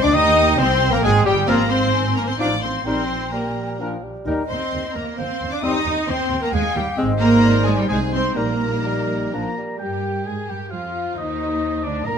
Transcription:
Already playing: flute D#5
0.02 double bass section D2, viola section D4, french horn section D4, bassoon D4, cello section D4, trumpet section D5, clarinet D5, violin section D5 D6, oboe D5
0.12 double bass section D#2, viola section D#4, bassoon D#4, french horn section D#4, cello section D#4, oboe D#5, clarinet D#5, trumpet section D#5, violin section D#5 D#6, flute G5
0.58 double bass section C2, bassoon C4, cello section C4, viola section C4, french horn section C4, trumpet section C5, violin section C5 C6, oboe C5, clarinet C5
0.91 double bass section A#1, viola section A#3, french horn section A#3, cello section A#3, bassoon A#3, clarinet A#4, trumpet section A#4, oboe A#4, violin section A#4 A#5
1.02 double bass section G#1, french horn section G#3, cello section G#3, viola section G#3, bassoon G#3, clarinet G#4, oboe G#4, trumpet section G#4, violin section G#4 G#5
1.25 double bass section G1, french horn section G3, viola section G3, bassoon G3, cello section G3, oboe G4, trumpet section G4, clarinet G4, violin section G4 G5
1.47 double bass section G#1, french horn section F3 C4, bassoon F3, viola section A#3, cello section A#3, clarinet C4, trumpet section F4, violin section A#4 A#5, oboe A#4, flute F5
1.69 viola section C4, cello section C4, violin section C5 C6, oboe C5
1.93 flute G#5
2.15 viola section A#3, cello section A#3, violin section A#4 A#5, oboe A#4
2.26 cello section C4, viola section C4, violin section C5 C6, oboe C5
2.38 double bass section A1, french horn section F3 D#4, bassoon F3, cello section D4, viola section D4, clarinet D#4, trumpet section F4, violin section D5 D6, oboe D5, flute F5
2.62 cello section C4, viola section C4, violin section C5 C6, oboe C5
2.84 double bass section A#1, french horn section G3 D#4, bassoon G3, cello section C4, viola section C4, clarinet D#4, trumpet section A#4, oboe C5, violin section C5 C6, flute G5
3.32 bassoon G3, cello section A#3, viola section A#3, oboe A#4, violin section A#4 A#5
3.79 french horn section F3 D4, bassoon F3, clarinet D4, trumpet section A#4
4.03 bassoon G3
4.25 double bass section D#2, french horn section G3 D#4, bassoon G3, clarinet D#4, trumpet section A#4, flute D#5
4.48 double bass section D#2, cello section C4, viola section C4, violin section C5 C6, oboe C5
4.73 double bass section D#2
4.94 double bass section D#2, cello section A#3, viola section A#3, violin section A#4 A#5, oboe A#4
5.17 double bass section D#2, cello section C4, viola section C4, violin section C5 C6, oboe C5, flute F5
5.41 double bass section D#2
5.51 cello section D4, viola section D4, violin section D5 D6, oboe D5
5.61 double bass section D#2, french horn section G3 D#4, bassoon G3, clarinet C4, cello section D#4, viola section D#4, trumpet section C5, violin section D#5 D#6, flute D#5, oboe D#5
5.85 double bass section D#2
6.07 double bass section D#2, cello section C4, viola section C4, violin section C5 C6, oboe C5, flute G5
6.30 double bass section D#2
6.41 viola section A#3, cello section A#3, violin section A#4 A#5, oboe A#4
6.51 double bass section D#2, viola section G#3, cello section G#3, violin section G#4 G#5, oboe G#4, flute F5
6.74 double bass section D#2, cello section G3, viola section G3, violin section G4 G5, oboe G4
6.97 double bass section G#1, french horn section G#3 D#4, bassoon G#3, clarinet C4, trumpet section C5, flute D#5
7.20 cello section A#3, viola section A#3, violin section A#4 A#5, oboe A#4
7.43 flute D5
7.65 cello section G#3, viola section G#3, oboe G#4, violin section G#4 G#5
7.77 cello section G3, viola section G3, oboe G4, violin section G4 G5
7.88 double bass section C2, cello section G#3, french horn section G#3 D#4, viola section G#3, oboe G#4, violin section G#4 G#5, trumpet section C5, flute C5
8.12 viola section C4, cello section C4, oboe C5, violin section C5 C6
8.35 double bass section A#1, french horn section G3 D#4, bassoon G3, viola section A#3, cello section A#3, clarinet D#4, flute A#4, trumpet section A#4, oboe A#4, violin section A#4 A#5
8.85 bassoon G3
9.32 double bass section A#1, french horn section F3 D4 A#4, bassoon F3, cello section A#3, clarinet D4, trumpet section A#4 A#5, flute A#5, oboe A#5
9.57 bassoon G3
9.79 double bass section G2, cello section G3, french horn section G4, viola section G4, violin section G4, clarinet A#4, oboe G5, flute G5, trumpet section G5
10.25 double bass section G#2, cello section G#3, violin section G#4, french horn section G#4, viola section G#4, flute G#5, oboe G#5, trumpet section G#5
10.47 double bass section G2, cello section G3, violin section G4, viola section G4, french horn section G4, flute G5, trumpet section G5, oboe G5
10.71 double bass section F2, cello section F3, violin section F4, viola section F4, french horn section F4, clarinet C5, oboe F5, flute F5, trumpet section F5
11.15 double bass section D#2, cello section D#3, violin section D#4, viola section D#4, french horn section D#4, flute D#5, trumpet section D#5, oboe D#5
11.83 double bass section D2, cello section D3, violin section D4, viola section D4, french horn section D4, oboe D5, trumpet section D5, flute D5
12.05 double bass section A#2, cello section A#3, clarinet A#4, violin section A#4, viola section A#4, french horn section A#4, oboe A#5, flute A#5, trumpet section A#5

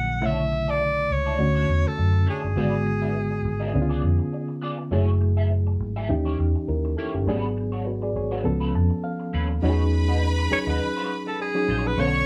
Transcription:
Already playing: fingered electric bass A#1, reed electric piano D3 F#3 A#3 E4, alto saxophone F#5
0.20 fingered electric bass B1, reed electric piano C#3 A3 E4, clean electric guitar D4 E4 A4 C#5
0.26 reed electric piano D3, alto saxophone E5
0.52 muted clean electric guitar stroke
0.67 clean electric guitar D4 E4 A4 D5, alto saxophone D5
0.80 muted clean electric guitar stroke
0.97 muted clean electric guitar stroke
1.11 fingered electric bass C#2, alto saxophone C#5
1.26 clean electric guitar D4 E4 A4 D5
1.38 fingered electric bass D2, reed electric piano D3 A3 C#4 F#4, muted clean electric guitar stroke
1.55 clean electric guitar D4 E4 A4 C#5
1.68 fingered electric bass E2, muted clean electric guitar stroke
1.85 alto saxophone A4, muted clean electric guitar stroke
1.98 fingered electric bass F#2, muted clean electric guitar stroke
2.13 muted clean electric guitar stroke
2.26 clean electric guitar D4 E4 A4 C#5, alto saxophone G#4
2.43 fingered electric bass G1, muted clean electric guitar stroke
2.56 fingered electric bass G#1, reed electric piano D3 G#3 B3 F#4, clean electric guitar D4 F#4 B4 D5
2.86 muted clean electric guitar stroke
3.02 clean electric guitar D4 F#4 B4 E5
3.15 muted clean electric guitar stroke
3.31 muted clean electric guitar stroke
3.45 fingered electric bass G#1
3.60 clean electric guitar D4 F#4 B4 E5
3.74 fingered electric bass C#2, reed electric piano D3 B3 C#4 D4, muted clean electric guitar stroke
3.82 reed electric piano F4
3.89 clean electric guitar B3 F4 G#4 D5
4.03 fingered electric bass F2, muted clean electric guitar stroke
4.19 muted clean electric guitar stroke
4.33 muted clean electric guitar stroke
4.48 muted clean electric guitar stroke
4.62 clean electric guitar B3 F4 G#4 D5
4.78 muted clean electric guitar stroke
4.91 fingered electric bass F#1, reed electric piano F#3 A3 E4 G#4, clean electric guitar A3 E4 G#4 C#5
5.21 muted clean electric guitar stroke
5.37 clean electric guitar A3 E4 G#4 E5
5.50 muted clean electric guitar stroke
5.67 muted clean electric guitar stroke
5.80 fingered electric bass G#1
5.96 clean electric guitar A3 E4 G#4 E5
6.09 fingered electric bass D#2, reed electric piano E3 C#4 D#4 G4, muted clean electric guitar stroke
6.25 clean electric guitar A#3 E4 G4 C#5
6.39 fingered electric bass E2, muted clean electric guitar stroke
6.55 muted clean electric guitar stroke
6.68 fingered electric bass D#2, reed electric piano E4 A#4, muted clean electric guitar stroke
6.85 muted clean electric guitar stroke
6.97 clean electric guitar A#3 E4 G4 C#5, reed electric piano E4 A4
7.14 fingered electric bass G1, reed electric piano C#4 G4, muted clean electric guitar stroke
7.27 fingered electric bass G#1, reed electric piano F#3 A3 D4 G#4, clean electric guitar G#3 D4 F#4 B4
7.34 reed electric piano B3
7.57 muted clean electric guitar stroke
7.72 clean electric guitar G#3 D4 F#4 C#5
7.86 reed electric piano F#4 B4, muted clean electric guitar stroke
8.02 reed electric piano G#4 D5, muted clean electric guitar stroke
8.16 fingered electric bass G#1, reed electric piano G#4 C#5
8.31 clean electric guitar G#3 D4 F#4 C#5, reed electric piano F#4 B4
8.44 fingered electric bass C#2, reed electric piano F3 B3 C#4 A4, muted clean electric guitar stroke
8.60 clean electric guitar A3 C#4 F4 B4
8.74 fingered electric bass F2, reed electric piano A5, muted clean electric guitar stroke
8.90 muted clean electric guitar stroke
9.03 reed electric piano F5, muted clean electric guitar stroke
9.20 muted clean electric guitar stroke
9.33 fingered electric bass D#2, clean electric guitar A3 C#4 F4 B4
9.49 muted clean electric guitar stroke
9.62 fingered electric bass E2, reed electric piano F#3 C#4 D#4 F#4, clean electric guitar G#3 D#4 F#4 C#5, violin section B4 B5
9.70 reed electric piano G#4
9.92 muted clean electric guitar stroke
10.08 clean electric guitar G#3 D#4 F#4 D#5
10.22 muted clean electric guitar stroke
10.38 muted clean electric guitar stroke
10.51 reed electric piano F#3 C#4 D#4 G#4, alto saxophone C#5, muted fingered electric bass stroke
10.67 fingered electric bass D#2, clean electric guitar G#3 D#4 F#4 D#5, alto saxophone B4
10.81 muted clean electric guitar stroke
10.97 clean electric guitar G#3 D#4 F#4 C#5
11.10 muted clean electric guitar stroke
11.27 alto saxophone A4, muted clean electric guitar stroke
11.40 alto saxophone G#4, muted clean electric guitar stroke
11.55 reed electric piano F#3 C#4 D#4 G#4, muted clean electric guitar stroke
11.68 fingered electric bass A#1, clean electric guitar G#3 D#4 F#4 C#5
11.85 alto saxophone B4, muted clean electric guitar stroke
11.97 fingered electric bass B1, reed electric piano D3 B3 C#4 A4, clean electric guitar A3 D4 F#4 C#5, violin section C#5 C#6, alto saxophone C#5

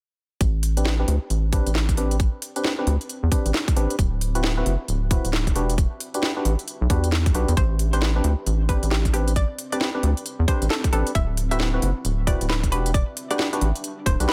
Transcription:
0.41 analog synth bass A1, ambient pad C4, kick, closed hi-hat
0.54 ambient pad G4
0.59 ambient pad B5, open hi-hat
0.77 synth stab C4 D4 G4 B4, ambient pad D5, closed hi-hat
0.86 snare
0.99 synth stab C4 D4 G4 B4
1.08 analog synth bass D2, open hi-hat
1.30 analog synth bass A1, closed hi-hat
1.53 synth stab C4 D4 G4 B4, kick, open hi-hat
1.66 analog synth bass A1, closed hi-hat
1.75 snare
1.89 kick, closed hi-hat
1.97 synth stab C4 D4 G4 B4, open hi-hat
2.11 closed hi-hat
2.20 kick, closed hi-hat
2.42 open hi-hat
2.56 synth stab C4 D4 G4 B4, closed hi-hat
2.65 snare
2.79 synth stab C4 D4 G4 B4
2.87 analog synth bass D2, open hi-hat
3.01 closed hi-hat
3.09 closed hi-hat
3.23 analog synth bass E2
3.32 synth stab C4 D4 G4 B4, kick, open hi-hat
3.45 analog synth bass A1, closed hi-hat
3.54 snare
3.68 kick, closed hi-hat
3.76 analog synth bass A1, synth stab C4 D4 G4 B4, open hi-hat
3.90 closed hi-hat
3.99 analog synth bass D1, kick, closed hi-hat
4.21 open hi-hat
4.25 ambient pad F#4
4.35 synth stab C4 E4 F#4 B4, closed hi-hat
4.44 ambient pad E5, snare
4.57 synth stab C4 E4 F#4 B4
4.66 analog synth bass F#1, open hi-hat
4.88 analog synth bass D1, closed hi-hat
5.11 synth stab C4 E4 F#4 B4, kick, open hi-hat
5.25 analog synth bass D1, closed hi-hat
5.33 snare
5.47 kick, closed hi-hat
5.56 analog synth bass E1, synth stab D4 F#4 G4 B4, ambient pad D4, open hi-hat
5.64 ambient pad G4
5.70 closed hi-hat
5.78 kick, closed hi-hat
6.00 open hi-hat
6.14 synth stab D4 F#4 G4 B4, closed hi-hat
6.23 snare
6.37 synth stab D4 F#4 G4 B4
6.45 analog synth bass A1, open hi-hat
6.59 closed hi-hat
6.68 closed hi-hat
6.81 analog synth bass B1
6.90 analog synth bass E2, synth stab D4 F#4 G4 B4, kick, open hi-hat
7.04 closed hi-hat
7.12 snare
7.26 kick, closed hi-hat
7.34 analog synth bass B1, synth stab D4 F#4 G4 B4, open hi-hat
7.48 analog synth bass E2, closed hi-hat
7.57 analog synth bass A1, ambient pad C4, synth pluck C5, kick, closed hi-hat
7.74 ambient pad D5
7.79 open hi-hat
7.93 synth stab C4 D4 G4 B4, synth pluck C5, cross-stick, closed hi-hat
8.02 snare
8.16 synth stab C4 D4 G4 B4
8.24 analog synth bass D2, open hi-hat
8.46 analog synth bass A1, closed hi-hat
8.69 synth stab C4 D4 G4 B4, synth pluck B4, kick, cross-stick, open hi-hat
8.83 analog synth bass A1, closed hi-hat
8.91 synth pluck G4, snare
9.05 kick, closed hi-hat
9.13 synth stab C4 D4 G4 B4, synth pluck G4, open hi-hat
9.28 closed hi-hat
9.36 synth pluck D5, kick, closed hi-hat
9.59 open hi-hat
9.72 synth stab C4 D4 G4 B4, synth pluck D5, cross-stick, closed hi-hat
9.81 snare
9.95 synth stab C4 D4 G4 B4
10.03 analog synth bass D2, open hi-hat
10.17 closed hi-hat
10.26 closed hi-hat
10.39 analog synth bass E2
10.48 synth stab C4 D4 G4 B4, synth pluck C5, kick, cross-stick, open hi-hat
10.62 analog synth bass A1, closed hi-hat
10.70 synth pluck A4, snare
10.84 kick, closed hi-hat
10.93 analog synth bass A1, synth stab C4 D4 G4 B4, synth pluck A4, open hi-hat
11.07 closed hi-hat
11.15 analog synth bass D1, synth pluck E5, kick, closed hi-hat
11.34 ambient pad F#4, open hi-hat
11.51 synth stab C4 E4 F#4 B4, synth pluck E5, cross-stick, closed hi-hat
11.60 ambient pad E5, snare
11.74 synth stab C4 E4 F#4 B4
11.82 analog synth bass F#1, open hi-hat
12.05 analog synth bass D1, closed hi-hat
12.27 synth stab C4 E4 F#4 B4, synth pluck D5, kick, cross-stick, open hi-hat
12.41 analog synth bass D1, closed hi-hat
12.50 synth pluck B4, snare
12.63 kick, closed hi-hat
12.72 analog synth bass E1, ambient pad D4, synth stab D4 F#4 G4 B4, synth pluck B4, open hi-hat
12.81 ambient pad G4
12.86 closed hi-hat
12.94 synth pluck D5, kick, closed hi-hat
13.17 open hi-hat
13.31 synth stab D4 F#4 G4 B4, synth pluck D5, cross-stick, closed hi-hat
13.39 snare
13.53 synth stab D4 F#4 G4 B4, closed hi-hat
13.61 analog synth bass A1, open hi-hat
13.76 closed hi-hat
13.84 closed hi-hat
14.06 analog synth bass D1, synth pluck C5, kick, cross-stick, open hi-hat
14.20 analog synth bass B1, synth stab D4 F#4 G4 B4, closed hi-hat
14.29 synth pluck B4, snare

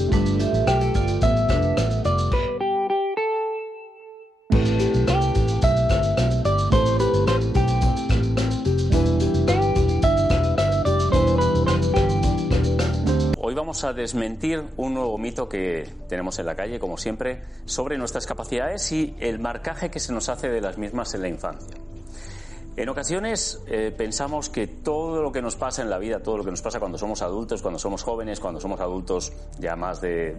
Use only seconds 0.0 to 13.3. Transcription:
Already playing: nylon-string guitar D3 C4 G4 A4, tine electric piano A3 D4 G4 D5
0.08 fingered electric bass G1, nylon-string guitar G3, tine electric piano A3 F4 G4, kick
0.12 vibraphone D4 B4, nylon-string guitar A4, tine electric piano B4, closed hi-hat, shaker
0.26 shaker
0.40 nylon-string guitar F4, vibraphone G4 E5, closed hi-hat, shaker
0.53 fingered electric bass A1, shaker
0.67 fingered electric bass B1, clean electric guitar G4, nylon-string guitar G4, cross-stick, closed hi-hat, shaker
0.81 nylon-string guitar A4, shaker
0.95 fingered electric bass G1, nylon-string guitar F4, vibraphone F4 D5, kick, closed hi-hat, shaker
1.08 shaker
1.22 fingered electric bass A1, nylon-string guitar B3, clean electric guitar E5, kick, closed hi-hat, shaker
1.36 shaker
1.49 fingered electric bass F1, vibraphone D4 B4, nylon-string guitar A4, kick, cross-stick, closed hi-hat, shaker
1.62 shaker
1.77 fingered electric bass A1, nylon-string guitar B3, cross-stick, closed hi-hat, shaker
1.91 shaker
2.05 fingered electric bass F1, nylon-string guitar F4, clean electric guitar D5, closed hi-hat, shaker
2.18 shaker
2.32 clean electric guitar B4, kick, crash
2.60 clean electric guitar G4
2.90 clean electric guitar G4
3.17 clean electric guitar A4
4.50 fingered electric bass A1, tine electric piano A3 C4 E4 G4, nylon-string guitar A3 B4, kick, crash
4.55 tine electric piano B4
4.65 shaker
4.79 nylon-string guitar G4, closed hi-hat, shaker
4.94 fingered electric bass B1, shaker
5.07 fingered electric bass C2, clean electric guitar G4, nylon-string guitar B4, cross-stick, closed hi-hat, shaker
5.21 shaker
5.35 fingered electric bass A1, nylon-string guitar G4, kick, closed hi-hat, shaker
5.48 shaker
5.62 fingered electric bass B1, nylon-string guitar C4, clean electric guitar E5, kick, closed hi-hat, shaker
5.77 shaker
5.89 fingered electric bass G1, nylon-string guitar B4, kick, cross-stick, closed hi-hat, shaker
6.03 shaker
6.17 fingered electric bass B1, nylon-string guitar C4, cross-stick, closed hi-hat, shaker
6.31 shaker
6.45 fingered electric bass G1, nylon-string guitar G4, clean electric guitar D5, closed hi-hat, shaker
6.58 shaker
6.70 fingered electric bass A1, tine electric piano A3 C4 E4 G4, nylon-string guitar A3 B4, clean electric guitar C5, kick, closed hi-hat, shaker
6.75 tine electric piano C5
6.86 shaker
6.99 nylon-string guitar G4, clean electric guitar B4, closed hi-hat, shaker
7.13 fingered electric bass G1, shaker
7.27 fingered electric bass A1, nylon-string guitar B4, clean electric guitar C5, cross-stick, closed hi-hat, shaker
7.41 shaker
7.55 fingered electric bass B1, nylon-string guitar G4, clean electric guitar G4, kick, closed hi-hat, shaker
7.68 shaker
7.81 nylon-string guitar C4, kick, closed hi-hat, shaker
7.96 shaker
8.09 fingered electric bass A1, nylon-string guitar B4, kick, cross-stick, closed hi-hat, shaker
8.23 shaker
8.37 nylon-string guitar C4, cross-stick, closed hi-hat, shaker
8.51 shaker
8.65 fingered electric bass F1, nylon-string guitar G4, closed hi-hat, shaker
8.78 shaker
8.90 fingered electric bass E1, nylon-string guitar E3 B4, tine electric piano G3 B3 D4 E4, kick, closed hi-hat, shaker
8.95 tine electric piano B4
9.06 shaker
9.20 nylon-string guitar G4, closed hi-hat, shaker
9.34 fingered electric bass F1, shaker
9.48 fingered electric bass G1, clean electric guitar G4, nylon-string guitar B4, cross-stick, closed hi-hat, shaker
9.62 shaker
9.75 fingered electric bass E1, nylon-string guitar G4, kick, closed hi-hat, shaker
9.88 shaker
10.02 fingered electric bass G1, nylon-string guitar D4, clean electric guitar E5, kick, closed hi-hat, shaker
10.17 shaker
10.30 fingered electric bass E1, nylon-string guitar B4, kick, cross-stick, closed hi-hat, shaker
10.44 shaker
10.58 fingered electric bass G1, nylon-string guitar D4, clean electric guitar E5, cross-stick, closed hi-hat, shaker
10.72 shaker
10.85 fingered electric bass F1, nylon-string guitar G4, clean electric guitar D5, closed hi-hat, shaker
11.00 shaker
11.10 fingered electric bass E1, nylon-string guitar E3, tine electric piano G3 B3 D4 E4, clean electric guitar C5, kick, closed hi-hat, shaker
11.14 nylon-string guitar B4, tine electric piano B4
11.27 shaker
11.38 nylon-string guitar G4, clean electric guitar B4, closed hi-hat, shaker
11.54 fingered electric bass E1, shaker
11.67 fingered electric bass F1, nylon-string guitar B4, clean electric guitar C5, cross-stick, closed hi-hat, shaker
11.82 shaker
11.94 fingered electric bass G1, clean electric guitar G4, nylon-string guitar G4, kick, cross-stick, closed hi-hat, shaker
12.09 shaker
12.23 nylon-string guitar D4, kick, closed hi-hat, shaker
12.38 shaker
12.51 fingered electric bass E1, nylon-string guitar B4, kick, cross-stick, closed hi-hat, shaker
12.64 shaker
12.79 nylon-string guitar D4, cross-stick, closed hi-hat, shaker
12.93 shaker
13.04 fingered electric bass D2, nylon-string guitar D3, tine electric piano A3 C4 D4 G4, closed hi-hat, shaker
13.09 tine electric piano C5
13.20 shaker

